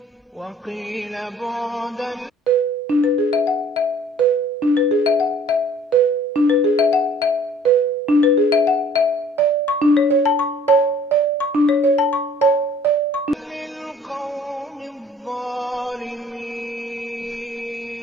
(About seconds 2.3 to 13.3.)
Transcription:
2.46 B4
2.90 D4
3.04 B4
3.18 G#4
3.33 E5
3.47 F#5
3.76 E5
4.19 B4
4.62 D4
4.77 B4
4.91 G#4
5.06 E5
5.20 F#5
5.49 E5
5.92 B4
6.36 D4
6.50 B4
6.64 G#4
6.79 E5
6.93 F#5
7.22 E5
7.65 B4
8.08 D4
8.23 B4
8.38 G#4
8.52 E5
8.67 F#5
8.96 E5
9.38 D5
9.68 C#6
9.82 D4
9.97 C#5
10.11 C#5
10.26 A5
10.39 C#6
10.68 C#5 A5
11.11 D5
11.40 C#6
11.55 D4
11.69 C#5
11.84 C#5
11.98 A5
12.13 C#6
12.41 C#5 A5
12.85 D5
13.14 C#6
13.28 D4

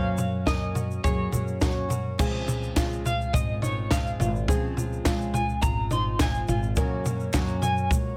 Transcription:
Already playing: F#2 C#3 F#3 A#3 C#4 F#4 C5 F5
0.18 F#3 A#3 C#4 F#4, floor tom, shaker
0.46 F#2 C#3 F#3 A#3 C#4 F#4 A#4 D#5, kick, snare, floor tom, shaker
0.75 F#3 A#3 C#4 F#4, floor tom, shaker
0.91 shaker
1.03 F#2 F#3 A#3 C#4 F#4 G#4 C#5, kick, floor tom, shaker
1.31 F#2 F#3 A#3 C#4 F#4, floor tom, shaker
1.48 shaker
1.61 F#2 C#3 F#3 A#3 C#4 F#4, kick, snare, floor tom, shaker
1.89 F#3 A#3 C#4 F#4, floor tom, shaker
2.18 C#2 C#3 F3 G#3 C4 C#4 F4 G#4 C5, kick, floor tom, crash, shaker
2.48 G#3 C4 F4, floor tom, shaker
2.63 shaker
2.76 C#2 C#3 F3 G#3 C4 F4, kick, snare, clap, floor tom, shaker
2.92 shaker
3.05 G#3 C4 F4 F5, floor tom, shaker
3.21 shaker
3.33 G#1 F3 G#3 C4 F4 D#5, kick, floor tom, shaker
3.62 G#3 C4 D#4 F4 C#5, floor tom, shaker
3.91 C#3 F3 G#3 C4 F4 F5, kick, snare, clap, floor tom, shaker
4.07 shaker
4.20 G#1 G#3 C4 F4, floor tom, shaker
4.36 shaker
4.48 C#2 C#3 F3 G#3 C4 C#4 F4 G#4 C5, kick, floor tom, shaker
4.77 G#3 C4 F4, floor tom, shaker
4.93 shaker
5.05 C#2 C#3 F3 G#3 C4 F4, kick, snare, clap, floor tom, shaker
5.21 shaker
5.34 G#3 C4 F4 G#5, floor tom, shaker
5.49 shaker
5.62 G#1 F3 G#3 C4 F4 A#5, kick, floor tom, shaker
5.91 C4 D#4 F4 C6, floor tom, shaker
5.95 G#3
6.19 C#3 F3 G#3 C4 F4 G#5, kick, snare, clap, floor tom, shaker
6.34 shaker
6.48 G#1 G#3 C4 F4, floor tom, shaker
6.63 shaker
6.76 F#1 F#2 C#3 F#3 A#3 C#4 F#4 A#4 C#5, kick, floor tom, shaker
7.06 F#3 A#3 C#4 F#4, floor tom, shaker
7.20 shaker
7.33 F#2 C#3 F#3 A#3 C#4 F#4, kick, snare, clap, floor tom, shaker
7.48 shaker
7.62 F#3 A#3 C#4 F#4 G#5, floor tom, shaker
7.77 shaker
7.91 C#2 F#3 A#3 C#4 F#4, kick, floor tom, shaker

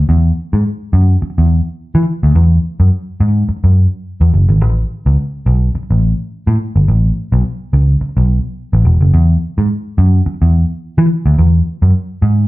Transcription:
0.09 E2
0.53 G#2
0.93 F#2
1.22 muted picked electric bass stroke
1.38 E2
1.95 E3
2.23 D2
2.35 E2
2.80 F#2
3.20 G#2
3.49 muted picked electric bass stroke
3.64 F#2
4.21 E2
4.34 F#1
4.49 G#1
4.61 A1
5.06 C#2
5.46 B1
5.75 muted picked electric bass stroke
5.91 A1
6.47 A2
6.76 G1
6.88 A1
7.32 B1
7.73 C#2
8.01 muted picked electric bass stroke
8.17 B1
8.73 A1
8.85 E1
9.01 F#1
9.14 E2
9.58 G#2
9.98 F#2
10.26 muted picked electric bass stroke
10.42 E2
10.98 E3
11.26 D2
11.38 E2
11.82 F#2
12.22 G#2

